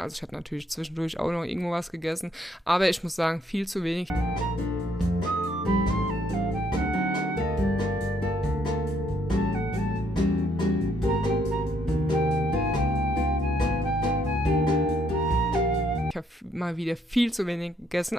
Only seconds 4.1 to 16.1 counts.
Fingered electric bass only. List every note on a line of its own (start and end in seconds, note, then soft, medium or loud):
4.15 4.35 A#1 medium
4.36 4.96 A#1 medium
5.01 5.20 F2 medium
5.65 5.85 A#1 medium
5.87 6.06 A1 loud
6.08 6.68 A1 medium
6.72 6.92 D2 loud
7.36 7.56 D2 medium
7.57 7.97 G1 medium
8.01 8.41 G1 medium
8.43 9.04 D2 medium
9.08 9.28 G1 medium
9.30 9.70 A1 loud
9.72 10.12 A1 medium
10.16 10.76 E2 loud
10.80 11.00 A1 medium
11.02 11.41 G#1 loud
11.44 11.84 G#1 medium
11.88 12.48 D#2 loud
12.52 12.72 G#1 loud
12.74 13.13 C#2 loud
13.16 13.56 C#2 medium
13.59 14.20 G#1 loud
14.24 14.44 C#2 medium
14.45 14.85 D#2 loud
14.87 15.27 D#2 medium
15.31 15.91 A#1 medium
15.95 16.11 D#2 medium